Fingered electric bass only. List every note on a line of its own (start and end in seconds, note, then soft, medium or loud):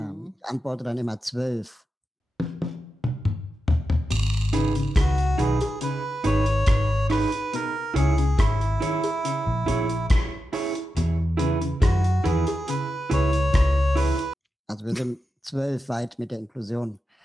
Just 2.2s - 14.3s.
4.11 4.86 G#1 loud
4.96 5.34 C#2 medium
5.40 5.59 B1 medium
6.25 6.63 G#1 loud
6.68 7.25 G#1 medium
7.95 8.34 C#2 loud
8.39 8.77 G#1 medium
9.47 9.65 A#1 medium
9.67 10.05 A#1 loud
10.97 11.72 E2 loud
11.82 12.20 F#2 loud
12.25 12.44 E2 medium
13.11 13.49 C#2 medium
13.54 14.11 C#2 medium